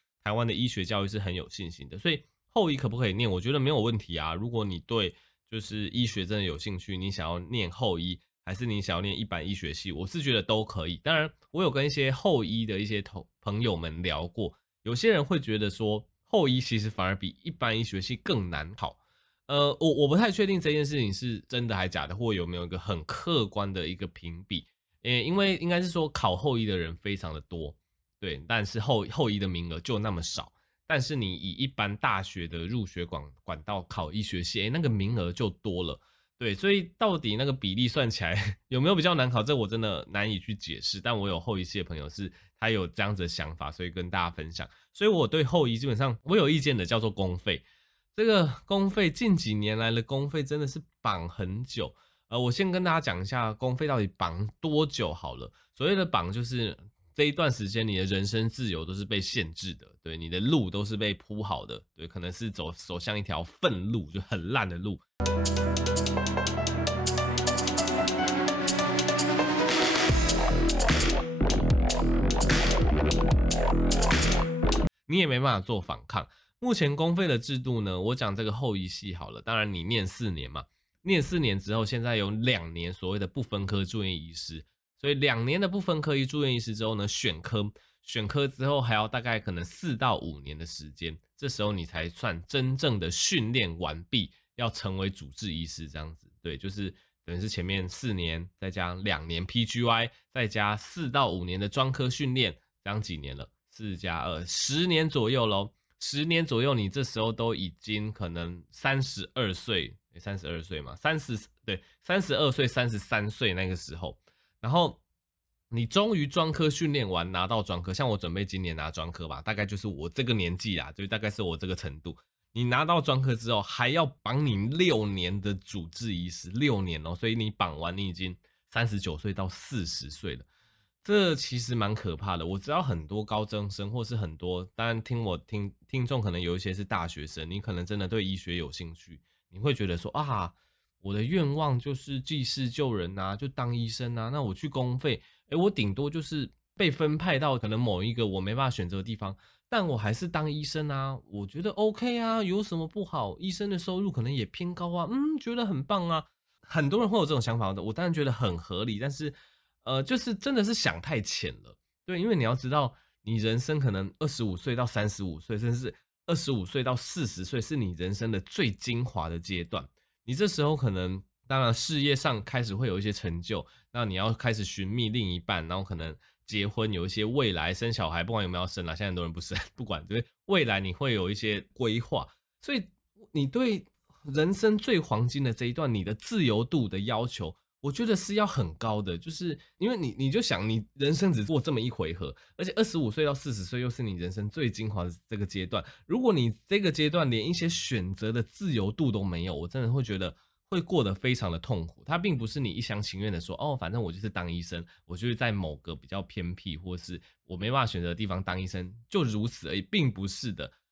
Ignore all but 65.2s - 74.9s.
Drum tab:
CC |------------------------------------------------|------------------------------------------------|------------------------------------------------|x-----------------------------------------------|
HH |x-----x--x-----x--x-----x-----x-----x-----x-----|x-----x--x-----x--x-----x-----x-----x-----x-----|x-----x--x-----x--x-----------------------------|------x-----------x-----------x-----------x-----|
SH |------x--------------x--------------------------|------x-----------x--x-----x--------------------|------x--------------x--------------------------|------x-----------x--x-----x--------------------|
CP |------------------------------------------------|------------------------------------------------|------------------------------------------------|------------------------x-----------------------|
SD |------------------------------------------------|------------------------------------------------|------------------------------------o---o---o---|------------------------o-----------------------|
BD |------------------------------------------------|------------------------------------------------|------------------------------------------------|o-----------------------------------------------|

CC |------------------------------------------------|------------------------------------------------|
HH |------x-----------x-----------x-----------x-----|------x-----------x-----------x-----------x-----|
SH |------x--------------x--------------------------|------x-----------x--x-----x--------------------|
CP |------------------------x-----------------------|------------------------x-----------------------|
SD |------------------------o-----------------------|------------------------o-----------------------|
BD |o--------------------------------o--------------|o-----------------------------------------------|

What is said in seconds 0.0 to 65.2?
台湾的医学教育是很有信心的，所以后医可不可以念，我觉得没有问题啊。如果你对就是医学真的有兴趣，你想要念后医，还是你想要念一般医学系，我是觉得都可以。当然，我有跟一些后医的一些同朋友们聊过，有些人会觉得说。后医其实反而比一般医学系更难考，呃，我我不太确定这件事情是真的还假的，或有没有一个很客观的一个评比，诶，因为应该是说考后医的人非常的多，对，但是后后医的名额就那么少，但是你以一般大学的入学管管道考医学系，诶，那个名额就多了。对，所以到底那个比例算起来 有没有比较难考？这我真的难以去解释。但我有后医系的朋友是，他有这样子的想法，所以跟大家分享。所以我对后医基本上我有意见的，叫做公费。这个公费近几年来的公费真的是绑很久。呃，我先跟大家讲一下公费到底绑多久好了。所谓的绑，就是这一段时间你的人身自由都是被限制的，对，你的路都是被铺好的，对，可能是走走向一条粪路，就很烂的路。